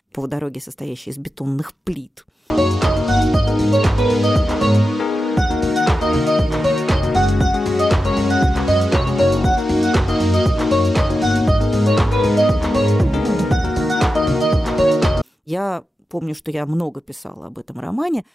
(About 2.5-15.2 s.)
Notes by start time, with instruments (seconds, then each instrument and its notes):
Already playing: tine electric piano A#3 D#4 F#4 G#4, supersaw synth A#3 D#4 F#4
2.57 upright bass F#2, digital synth lead C#5, open hi-hat, shaker
2.71 closed hi-hat, shaker
2.82 upright bass F#1, digital synth lead D#5, kick, snare, clap, shaker
2.96 tine electric piano A#3 D#4 F#4 A#4, closed hi-hat, shaker
3.08 upright bass G1, digital synth lead F#5, open hi-hat, shaker
3.22 closed hi-hat, shaker
3.34 upright bass G#1, supersaw synth G#3 B3 A#4, digital synth lead D#5, kick, shaker
3.47 tine electric piano B3 D#4 G#4 A#4, closed hi-hat, shaker
3.59 upright bass G#2, open hi-hat, shaker
3.73 digital synth lead C#5, closed hi-hat, shaker
3.84 upright bass G#1, kick, snare, clap, shaker
3.98 tine electric piano B3 D#4 G#4 A#4, digital synth lead B4, closed hi-hat, shaker
4.10 upright bass G#2, open hi-hat, shaker
4.23 digital synth lead D#5, closed hi-hat, shaker
4.35 upright bass D#2, kick, shaker
4.49 tine electric piano B3 D#4 G#4 A#4, clap, closed hi-hat, shaker
4.61 upright bass G#2, digital synth lead C#5, open hi-hat, shaker
4.74 closed hi-hat, shaker
4.99 tine electric piano B3 D#4 G#4 A#4
5.37 upright bass D#2, supersaw synth D#3 D#4 F#4 A#4, digital synth lead F#5, kick, shaker
5.50 tine electric piano A#3 D#4 F#4 A#4, closed hi-hat, shaker
5.62 upright bass D#3, open hi-hat, shaker
5.76 digital synth lead F#5, closed hi-hat, shaker
5.87 upright bass D#2, kick, snare, clap, shaker
6.01 tine electric piano A#3 D#4 F#4 A#4, digital synth lead D#5, closed hi-hat, shaker
6.13 upright bass D#3, open hi-hat, shaker
6.27 digital synth lead D#5, closed hi-hat, shaker
6.39 upright bass A#1, kick, shaker
6.52 tine electric piano A#3 D#4 F#4 A#4, clap, closed hi-hat, shaker
6.64 upright bass D#3, digital synth lead C#5, open hi-hat, shaker
6.78 closed hi-hat, shaker
6.89 upright bass F1, digital synth lead D#5, kick, snare, clap, shaker
7.03 tine electric piano A#3 D#4 F#4 A#4, closed hi-hat, shaker
7.15 upright bass F#1, tine electric piano G#3 C#4 F#4 G#4, supersaw synth G#3 C#4, digital synth lead F#5, open hi-hat, shaker
7.29 closed hi-hat, shaker
7.40 digital synth lead F#5, kick, shaker
7.54 tine electric piano G#3 C#4 F#4 G#4, closed hi-hat, shaker
7.66 upright bass F#2, open hi-hat, shaker
7.79 digital synth lead D#5, closed hi-hat, shaker
7.91 upright bass F#1, kick, snare, clap, shaker
8.05 tine electric piano G#3 C#4 F#4 A#4, digital synth lead C#5, closed hi-hat, shaker
8.17 upright bass F#2, open hi-hat, shaker
8.30 digital synth lead F#5, closed hi-hat, shaker
8.42 upright bass C#2, kick, shaker
8.56 tine electric piano G#3 C#4 F#4 B4, clap, closed hi-hat, shaker
8.68 upright bass F#2, digital synth lead D#5, open hi-hat, shaker
8.81 closed hi-hat, shaker
8.92 upright bass F1, digital synth lead C#5, kick, snare, clap, shaker
9.06 tine electric piano G#3 C#4 F#4 G#4, closed hi-hat, shaker
9.18 upright bass F#1, tine electric piano A#3 D#4 F#4 A#4, supersaw synth A#3 D#4, digital synth lead C#5, open hi-hat, shaker
9.32 closed hi-hat, shaker
9.44 digital synth lead F#5, kick, shaker
9.57 tine electric piano A#3 D#4 F#4 A#4, closed hi-hat, shaker
9.69 upright bass F#2, open hi-hat, shaker
9.83 digital synth lead F#5, closed hi-hat, shaker
9.94 upright bass F#1, kick, snare, clap, shaker
10.08 tine electric piano A#3 D#4 F#4 A#4, digital synth lead D#5, closed hi-hat, shaker
10.20 upright bass F#2, open hi-hat, shaker
10.34 digital synth lead D#5, closed hi-hat, shaker
10.46 upright bass A#1, kick, shaker
10.59 tine electric piano A#3 D#4 F#4 A#4, clap, closed hi-hat, shaker
10.71 upright bass F#2, digital synth lead C#5, open hi-hat, shaker
10.85 closed hi-hat, shaker
10.95 upright bass F#1, digital synth lead D#5, kick, snare, clap, shaker
11.10 tine electric piano A#3 D#4 F#4 C#5, closed hi-hat, shaker
11.22 upright bass G1, digital synth lead F#5, open hi-hat, shaker
11.36 closed hi-hat, shaker
11.47 upright bass G#1, supersaw synth G#3 B3 A#4, digital synth lead D#5, kick, shaker
11.60 tine electric piano B3 D#4 G#4 A#4, closed hi-hat, shaker
11.73 upright bass G#2, open hi-hat, shaker
11.86 digital synth lead C#5, closed hi-hat, shaker
11.97 upright bass G#1, kick, snare, clap, shaker
12.11 tine electric piano B3 D#4 G#4 A#4, digital synth lead B4, closed hi-hat, shaker
12.24 upright bass G#2, open hi-hat, shaker
12.37 digital synth lead D#5, closed hi-hat, shaker
12.49 upright bass D#2, kick, shaker
12.62 tine electric piano B3 D#4 G#4 A#4, clap, closed hi-hat, shaker
12.74 upright bass G#2, digital synth lead C#5, open hi-hat, shaker
12.88 closed hi-hat, shaker
13.00 upright bass C#2, kick, high tom, shaker
13.13 tine electric piano B3 D#4 G#4 A#4, closed hi-hat, mid tom, shaker
13.25 upright bass D2, mid tom, open hi-hat, shaker
13.39 closed hi-hat, floor tom, shaker
13.51 upright bass D#2, supersaw synth D#3 D#4 F#4, digital synth lead F#5, kick, shaker
13.64 tine electric piano A#3 D#4 F#4 A#4, closed hi-hat, shaker
13.76 upright bass D#3, open hi-hat, shaker
13.90 digital synth lead F#5, closed hi-hat, shaker
14.01 upright bass D#2, kick, snare, clap, shaker
14.15 tine electric piano A#3 D#4 F#4 A#4, digital synth lead D#5, closed hi-hat, shaker
14.27 upright bass D#3, open hi-hat, shaker
14.41 digital synth lead D#5, closed hi-hat, shaker
14.52 upright bass A#1, kick, shaker
14.66 tine electric piano A#3 D#4 F#4 A#4, clap, closed hi-hat, shaker
14.78 upright bass D#3, digital synth lead C#5, open hi-hat, shaker
14.91 closed hi-hat, shaker
15.02 upright bass F1, digital synth lead D#5, kick, snare, clap, shaker
15.17 tine electric piano A#3 D#4 F#4 A#4, closed hi-hat, shaker